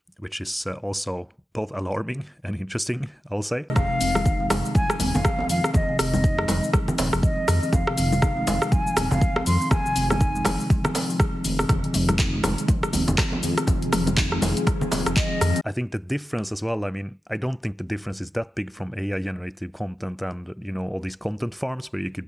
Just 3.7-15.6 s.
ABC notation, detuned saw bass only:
X:1
M:4/4
L:1/16
Q:"Swing 16ths" 1/4=121
K:Fm
V:1 name="Detuned saw bass" clef=bass
F,,, z F,,,4 F,,, z3 E,,, F,,, z2 F,, z | F,,, z F,,,4 F,,, z3 E,,, F,,, z2 F,, z | F,,, z F,,,4 F,,, z3 E,,, F,,, z2 F,, z | F,,, z F,,,4 F,,, z6 z F,,,2 |
F,,, z F,,,4 F,,, z3 E,,, F,,, z2 F,, z | F,,, z F,,,4 F,,, z3 E,,, F,,, z2 F,, z |]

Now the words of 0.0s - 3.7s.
which is uh, also both alarming and interesting, I'll say.